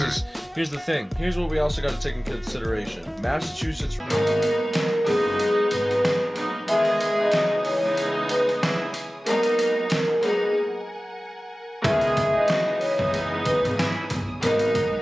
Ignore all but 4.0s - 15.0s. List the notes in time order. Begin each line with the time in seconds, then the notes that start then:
4.09 G#1 G#2 F#3 A#3 B3 D#4 A#4 F#5 G#5 A#5, closed hi-hat
4.27 closed hi-hat
4.42 closed hi-hat
4.73 A#4, snare, closed hi-hat
5.03 G#2 F#3 G#3 B3 D#4 G#4, open hi-hat
5.07 F#1
5.39 closed hi-hat
5.70 G#1 B4, closed hi-hat
5.91 closed hi-hat
6.05 snare, closed hi-hat
6.35 G#2 F#3 A#3 B3 D#4, closed hi-hat
6.65 C#2 D#3 E3 G#3 B3 G#4 C#5 E5 G#5 D#6, closed hi-hat
6.85 closed hi-hat
7.01 closed hi-hat
7.17 C#2 E3 G#3 B3 D#4 D#5
7.32 F#3 F#4, snare, closed hi-hat
7.65 E3 E4 C#5, open hi-hat
7.80 C#2 E3 G#3 B3 D#4
7.97 closed hi-hat
8.29 B4, closed hi-hat
8.49 closed hi-hat
8.62 E3 E4, snare, closed hi-hat
8.94 closed hi-hat
9.25 G#2 F#3 A#3 B3 D#4 A#4 F#5 G#5, closed hi-hat
9.43 closed hi-hat
9.59 closed hi-hat
9.90 A#4, snare, closed hi-hat
10.19 G#2 F#3 A#3 B3 D#4 G#4, closed hi-hat
11.82 C#2 D#3 E3 G#3 B3 G#4 C#5 E5 G#5 D#6, kick, closed hi-hat
12.01 closed hi-hat
12.17 kick, closed hi-hat
12.33 C#2 E3 G#3 B3 D#4 D#5
12.48 F#3 F#4, snare, closed hi-hat
12.80 E3 E4 C#5, open hi-hat
12.97 F#1 C#2 E3 G#3 B3 D#4, kick
13.14 closed hi-hat
13.45 B4, kick, closed hi-hat
13.65 G#1, closed hi-hat
13.78 E3 E4, snare, closed hi-hat
14.10 G1, kick, closed hi-hat
14.41 G#1 G#2 F#3 A#3 B3 D#4 A#4 F#5 G#5 A#5, closed hi-hat
14.59 closed hi-hat
14.75 kick, closed hi-hat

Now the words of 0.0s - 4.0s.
weather. is here's the thing. Here's what we also got to take in consideration. Massachusetts